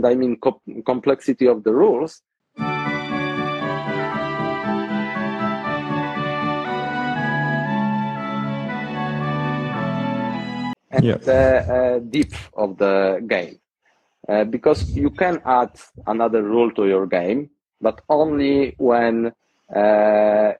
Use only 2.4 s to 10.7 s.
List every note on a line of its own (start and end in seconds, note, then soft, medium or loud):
2.59 2.67 D2 soft
2.59 2.68 D2 soft
2.59 2.84 D4 soft
2.59 2.85 F#4 soft
2.59 2.83 A4 soft
2.59 2.85 D6 soft
2.85 2.93 D2 soft
2.85 3.09 D4 soft
2.85 3.10 F#4 soft
2.85 2.97 B4 soft
2.85 3.10 D6 soft
3.10 3.19 D2 soft
3.10 3.35 D4 soft
3.10 3.35 F#4 soft
3.10 3.35 C#5 soft
3.10 3.35 D6 soft
3.36 3.44 D2 soft
3.36 3.61 D4 soft
3.36 3.61 F#4 soft
3.36 3.61 D5 soft
3.36 3.61 D6 soft
3.61 3.69 D2 soft
3.61 3.70 D2 soft
3.61 3.86 E4 soft
3.61 3.85 G4 soft
3.61 3.73 C#5 soft
3.61 3.86 B5 soft
3.86 3.95 D2 soft
3.86 4.12 E4 soft
3.86 4.11 G4 soft
3.86 4.01 B4 soft
3.86 4.12 B5 soft
4.00 4.13 A4 soft
4.12 4.21 D2 soft
4.12 4.37 E4 soft
4.12 4.63 G4 medium
4.12 4.37 G4 soft
4.12 4.37 B5 soft
4.38 4.46 D2 soft
4.38 4.63 E4 soft
4.38 4.63 G4 soft
4.38 4.63 B5 soft
4.64 4.72 C#2 soft
4.64 4.88 E4 soft
4.64 4.88 G4 soft
4.64 4.75 A4 soft
4.64 4.89 A5 soft
4.89 4.97 C#2 soft
4.89 5.13 E4 soft
4.89 5.14 G4 soft
4.89 5.14 B4 soft
4.89 5.14 A5 soft
5.14 5.23 C#2 soft
5.14 5.39 E4 soft
5.14 5.39 G4 soft
5.14 5.26 C#5 medium
5.14 5.38 A5 soft
5.39 5.48 C#2 soft
5.39 5.65 E4 soft
5.39 5.65 G4 soft
5.39 5.51 E5 medium
5.39 5.63 A5 soft
5.64 5.73 D2 soft
5.64 5.74 D2 soft
5.64 5.90 D4 soft
5.64 5.89 F#4 soft
5.64 5.75 D5 medium
5.64 5.89 A5 soft
5.89 5.98 D2 soft
5.89 6.15 D4 soft
5.89 6.14 F#4 soft
5.89 6.02 C#5 medium
5.89 6.15 A5 soft
6.03 6.14 B4 medium
6.15 6.24 D2 soft
6.15 6.40 D4 soft
6.15 6.40 F#4 soft
6.15 6.66 D5 medium
6.15 6.39 A5 soft
6.41 6.49 D2 soft
6.41 6.66 D4 soft
6.41 6.65 F#4 soft
6.41 6.66 A5 soft
6.65 7.11 D2 soft
6.65 6.91 B3 soft
6.65 6.90 F#4 soft
6.65 7.15 F#5 medium
6.65 6.90 B5 soft
6.91 7.16 B3 soft
6.91 7.16 F#4 soft
6.91 7.15 B5 soft
7.16 7.61 D2 soft
7.16 7.61 D2 medium
7.16 7.41 B3 soft
7.16 7.41 E4 soft
7.16 7.67 G#5 medium
7.16 7.40 B5 soft
7.41 7.67 B3 soft
7.41 7.66 E4 soft
7.41 7.66 B5 soft
7.65 8.12 C#2 soft
7.65 7.92 C#4 soft
7.65 7.92 E4 soft
7.65 8.17 A5 medium
7.65 7.90 A5 soft
7.92 8.17 C#4 soft
7.92 8.17 E4 soft
7.92 8.15 A5 soft
8.16 8.62 C#2 medium
8.16 8.63 C#2 medium
8.16 8.42 C#4 soft
8.16 8.43 E4 soft
8.16 8.42 E5 medium
8.16 8.42 A5 soft
8.43 8.68 C#4 soft
8.43 8.69 E4 soft
8.43 8.68 A5 soft
8.68 9.71 D2 soft
8.68 9.18 B3 soft
8.68 9.18 F#4 soft
8.68 8.80 B4 medium
8.68 9.18 A5 soft
8.95 9.20 C#5 medium
9.21 9.73 B3 soft
9.21 9.74 F#4 soft
9.21 9.75 D5 medium
9.21 9.74 A5 soft
9.74 10.60 E1 soft
9.74 10.61 E2 soft
9.74 10.28 C#4 soft
9.74 10.27 E4 soft
9.74 10.28 A4 soft
9.74 10.27 A5 soft
10.28 10.60 B3 soft
10.28 10.36 E4 soft
10.28 10.61 G#5 soft
10.28 10.73 B5 medium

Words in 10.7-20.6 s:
and yeah. the depth of the game. Uh, because you can add another rule to your game, but only when uh,